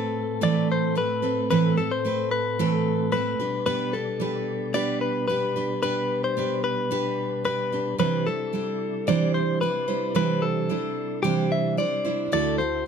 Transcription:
Already playing: A2 A3 C4 A4 B4
0.41 A2 E3 A3 C4 A4 B4 D5
0.72 C5
0.95 A3 C4 A4 B4
1.22 A3 C4 A4 B4
1.50 A2 E3 A3 C4 A4 B4
1.77 A3 C4 A4 B4
1.91 C5
2.05 A3 C4 A4 B4
2.31 B4
2.59 A2 E3 A3 C4 A4 B4
3.12 A3 C4 A4 B4
3.38 B2 G3 D4 G4 B4 D5
3.66 B3 D4 G4 B4
3.93 D4 G4 A4 B4
4.20 B3 D4 G4 B4
4.74 B3 D4 G4 B4 D5
5.01 B4
5.28 B3 D4 G4 B4
5.56 D4 G4 B4
5.83 B3 D4 G4 B4
6.24 C5
6.37 B3 D4 G4 B4
6.64 B4
6.91 B3 D4 G4 B4
7.44 B3 D4 G4 B4
7.72 D4 G4 B4
7.98 C3 E3 G3 D4 E4 B4 C5 D5
8.27 G3 D4 E4 A4 C5
8.53 G3 D4 E4 C5
9.07 C3 E3 G3 D4 E4 C5 D5
9.34 C5
9.61 G3 D4 E4 B4 C5
9.88 G3 D4 E4 C5
10.15 C3 E3 G3 D4 E4 B4 C5
10.42 A4
10.69 G3 D4 E4 C5
11.23 C3 E3 G3 D4 E4 G4 C5
11.52 E5
11.77 G3 D4 E4 C5 D5
12.05 G3 D4 E4 C5
12.32 D2 D3 A3 E4 F#4 A4 D5 E5
12.58 E4 F#4 A4 C5

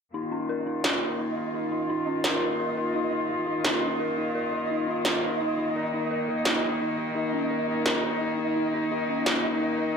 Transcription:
0.14 D#3 A#3 D#4 F4 D#5
0.32 C#4
0.49 A#4
0.67 D#4
0.84 A#4, snare
1.02 A#4
1.19 D#4
1.37 D#4
1.54 D#4
1.72 D#4
1.89 D#4
2.07 C#4
2.24 A#4, snare
2.42 D#4
2.60 A#4
2.77 A#4
2.94 D#4
3.12 D#4
3.29 D#4
3.47 D#4
3.65 D#4, snare
3.82 C#4
3.99 A#4
4.18 D#4
4.35 A#4
4.52 A#4
4.70 D#4
4.88 D#4
5.05 snare
5.23 D#4
5.41 D#4
5.58 D#4
5.75 D#4 A#4
5.93 D#4
6.11 A#4
6.28 A#4
6.45 D#4, snare
6.81 D#4
7.15 D#4
7.33 C#4
7.50 A#4
7.69 D#4
7.86 A#4, snare
8.04 A#4
8.21 D#4
8.39 D#4
8.56 D#4
8.74 D#4
8.91 D#4
9.09 C#4
9.26 A#4, snare
9.44 D#4
9.61 A#4
9.79 A#4

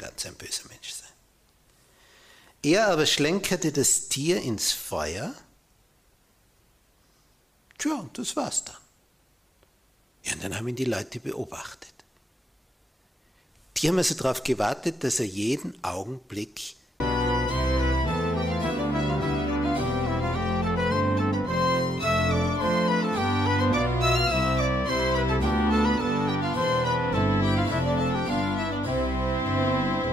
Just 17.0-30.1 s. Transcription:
Already playing: B1 B2 G3 D4 G4 B4 B5
17.22 F3
17.48 C2 C3 E3 E4 G4 C5 C6
17.78 B4 B5
18.07 E2 E3 A3 C4 A4 A5
18.35 G4 G5
18.50 F4 F5
18.60 B3 F4 G4 E5
18.64 D2 G3 B3 E4
18.78 D4 D5
18.92 E4 E5
19.08 F4 F5
19.21 D2 D3 B3 E4 E5
19.48 D4 D5
19.63 F4 F5
19.74 C4 E4 G4 G5
19.78 E1 E2 G3 C4
20.05 E4 E5
20.20 F4 F5
20.34 F1 F2 A3 G4 G5
20.62 A4 A5
20.77 B4 B5
20.90 G1 G2 C5 C6
21.17 A4 A5
21.33 B4 B5
21.46 F1 F2 G3 C4 C5 C6
22.00 A3 D4 A4 E6
22.04 F1 F2 A3 D4 E5
22.30 D5 D6
22.59 F2 F3 A3 C5 C6
22.88 B4 B5
23.02 A4 A5
23.12 B3 D4 G4 G5
23.17 G1 G2 B3 D4 G4
23.44 B4 B5
23.59 C5 C6
23.73 B1 B2 F4 D5 D6
24.01 E5 E6
24.16 F5 F6
24.28 C2 C4 E4 G4 E5 E6
24.57 D5 D6
24.86 C2 C3 G3 E4 C5 C6
25.14 B4 B5
25.28 A4 A5
25.41 D2 B3 D4 F4 G5
25.45 B3 G4
25.71 A4 A5
25.85 B4 B5
25.98 G1 G2 D4 A4 A5
26.28 G4 G5
26.42 F4 F5
26.53 E2 C4 E4 C5 C6
26.57 E1 E2 C4
26.85 B4 B5
27.13 G1 G2 E4 A4 A5
27.42 G4 G5
27.57 F4 F5
27.65 A3 C4 D4
27.70 F1 F2 C4 D4 E4 E5
27.85 D4 D5
27.98 A4 A5
28.13 G4 G5
28.25 G1 G2 B3 D4 F5
28.30 F4
28.56 E4 E5
28.72 D4 D5
28.84 C2 C3 C4 E4 C5
29.46 G1 G2
30.04 E1 E2

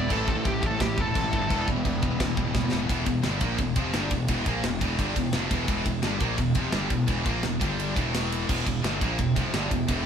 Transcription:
Already playing: E4 D5 E5 E6
0.01 E2
0.08 A1 A2 E3 A3 C4 E4 A4 C5 A5, kick, china
0.26 A2 E3 A4, kick
0.35 A2 E3
0.44 A1 A2 E3 G4, kick, china
0.61 A1 A2 E3, kick
0.66 A4
0.70 A2 E3
0.80 A1 A2 E3 G4, kick, snare, china
0.98 E1 A2 E3 A4, kick
1.07 A2 E3
1.15 A1 A2 E3, kick, china
1.24 A2 E3
1.31 G1 A2 E3 A3 C4 E4, kick
1.42 A2 E3
1.50 E1 E2 B2 E3 G3 B3 E4 B4 G5, kick, china
1.68 E1 E2 B2, kick
1.76 E2 B2
1.85 E1 E2 B2, kick, china
2.02 E1 E2 B2, kick
2.10 E2 B2
2.20 E1 E2 B2, kick, snare, china
2.37 E1 E2 B2, kick
2.45 E2 B2
2.53 E1 E2 B2, kick, snare
2.63 E2 B2
2.71 E1 E2 B2 E3 G3 B3 E4, snare
2.79 E2 B2
2.86 E1 E2 B2 E3, kick, ride
2.90 E2 B2
3.05 E1 E2 B2, kick, ride
3.22 G1 G2 D3 G3, snare, ride
3.39 A#1 A#2 F3 A#3, kick, ride
3.58 E1 E2 B2, kick, ride
3.76 F1 F2 C3 F3, kick, ride
3.93 G1 G2 D3 G3, snare, ride
4.11 E1 E2 B2, kick, ride
4.28 E1 E2 B2 E3, kick, ride
4.46 A#1 A#2 F3 A#3, kick, ride
4.63 E1 E2 B2, snare, ride
4.79 E1 E2 B2 E3, kick, ride
4.98 G1 G2 D3 G3, kick, ride
5.16 E1 E2 B2, kick, ride
5.32 F1 F2 C3 F3, snare, ride
5.50 E1 E2 B2 E3, kick, ride
5.66 E1 E2 B2 E3, kick, ride
5.84 E1 E2 B2, kick, ride
6.02 G1 G2 D3 G3, snare, ride
6.18 A#1 A#2 F3 A#3, kick, ride
6.37 E1 E2 B2, kick, ride
6.55 F1 F2 C3 F3, kick, ride
6.72 G1 G2 D3 G3, snare, ride
6.90 E1 E2 B2, kick, ride
7.07 E1 E2 B2 E3, kick, ride
7.25 A#1 A#2 F3 A#3, kick, ride
7.43 E1 E2 B2, snare, ride
7.60 G1 G2 D3 G3, kick, ride
7.80 ride
7.95 E1 E2 B2 E3, kick, ride
8.15 snare, ride
8.32 ride
8.48 E1 E2 B2 E3 B3 G4 E5 G5, kick, crash
8.66 E1 E2 B2, kick, ride
8.84 G1 G2 D3 G3, snare, ride
9.01 A#1 A#2 F3 A#3, kick, ride
9.18 E1 E2 B2, kick, ride
9.36 F1 F2 C3 F3, kick, ride
9.52 G1 G2 D3 G3, snare, ride
9.70 E1 E2 B2, kick, ride
9.88 E1 E2 B2 E3, kick, ride

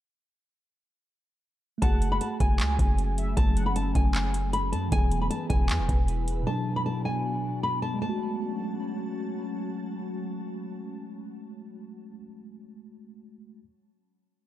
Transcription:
1.78 A3 F#4 A5
1.82 F#1 F#3 A3 C#4 G#4 F#5, kick, closed hi-hat
2.02 closed hi-hat
2.12 B5
2.21 A5, closed hi-hat
2.40 F#1 G#5, kick, closed hi-hat
2.60 C#2, clap, closed hi-hat
2.79 F#1, kick, closed hi-hat
2.98 closed hi-hat
3.18 E5, closed hi-hat
3.37 F#1 A5, kick, closed hi-hat
3.57 F#5, closed hi-hat
3.66 B5
3.76 A5, closed hi-hat
3.95 F#1 G#5, kick, closed hi-hat
4.15 clap, closed hi-hat
4.34 closed hi-hat
4.53 B5, closed hi-hat
4.72 F#2 A5, closed hi-hat
4.88 E1 E3 B3 E4 B4 G#5, kick, closed hi-hat
4.96 G#4
5.11 closed hi-hat
5.21 B5
5.30 A5, closed hi-hat
5.50 E1 G#5, kick, closed hi-hat
5.69 E2, clap, closed hi-hat
5.79 E1
5.89 E1, kick, closed hi-hat
6.08 closed hi-hat
6.28 closed hi-hat
6.43 B2 F#3 B3 D4 F#4
6.47 D4 A5
6.76 B5
6.86 A5
7.05 G#5
7.63 B5
7.82 A5
7.94 G#3
8.02 F#3 A3 C#4 F#4 A5
8.09 F#4

